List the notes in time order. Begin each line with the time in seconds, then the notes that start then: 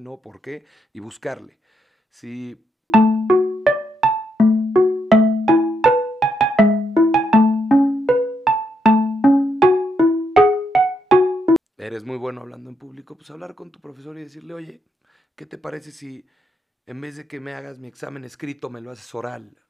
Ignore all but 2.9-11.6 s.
2.94 A3 A5
3.30 F#4
3.67 D5
4.03 A5
4.40 A3
4.76 F#4
5.12 A3 E5
5.48 E4 G#5
5.84 B4 A5
6.22 G#5
6.41 G#5
6.59 G#3 E5
6.97 E4
7.14 G#5
7.33 A3 A5
7.71 C#4
8.09 B4
8.47 A5
8.86 A3 A5
9.24 C#4
9.62 F#4 G#5
9.99 E4
10.36 G#4 F#5
10.75 F#5
11.11 F#4 G#5
11.48 E4